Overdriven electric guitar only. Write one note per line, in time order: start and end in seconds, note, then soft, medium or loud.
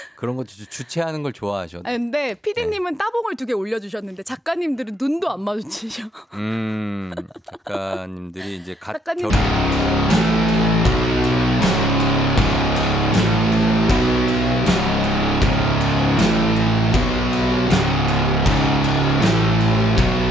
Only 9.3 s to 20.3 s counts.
9.32 10.08 C#2 medium
9.32 10.08 G#2 loud
9.32 10.08 C#3 loud
10.09 10.83 A2 loud
10.09 10.84 E3 loud
10.09 10.85 A3 loud
10.84 11.59 B2 medium
10.84 11.60 F#3 loud
10.84 11.60 B3 loud
11.60 12.35 C#2 loud
11.60 12.36 G#2 loud
11.60 12.36 C#3 loud
12.36 13.12 C#2 loud
12.36 13.12 G#2 loud
12.36 13.13 C#3 loud
13.13 13.88 A2 loud
13.13 13.88 E3 loud
13.13 13.89 A3 loud
13.89 14.64 B2 loud
13.89 14.64 F#3 loud
13.89 14.65 B3 loud
14.65 15.40 C#2 medium
14.65 15.41 G#2 medium
14.65 15.41 C#3 loud
15.41 16.16 C#2 loud
15.41 16.17 G#2 loud
15.41 16.17 C#3 loud
16.17 16.94 A2 loud
16.17 16.94 E3 loud
16.17 16.95 A3 loud
16.94 17.68 B2 loud
16.94 17.69 F#3 loud
16.94 17.69 B3 loud
17.69 18.44 C#2 loud
17.69 18.44 G#2 loud
17.69 18.45 C#3 loud
18.45 19.20 C#2 loud
18.45 19.20 G#2 loud
18.45 19.20 C#3 loud
19.20 19.96 A2 loud
19.20 19.96 E3 medium
19.20 19.96 A3 loud
19.97 20.31 B2 loud
19.97 20.31 F#3 medium
19.97 20.31 B3 loud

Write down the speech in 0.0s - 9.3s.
그런 거 주, 주최하는 걸 좋아하셔. 아, 근데 피디님은 따봉을 두 개 올려주셨는데 작가님들은 눈도 안 마주치셔. 음 작가님들이 이제 갓 작가님들?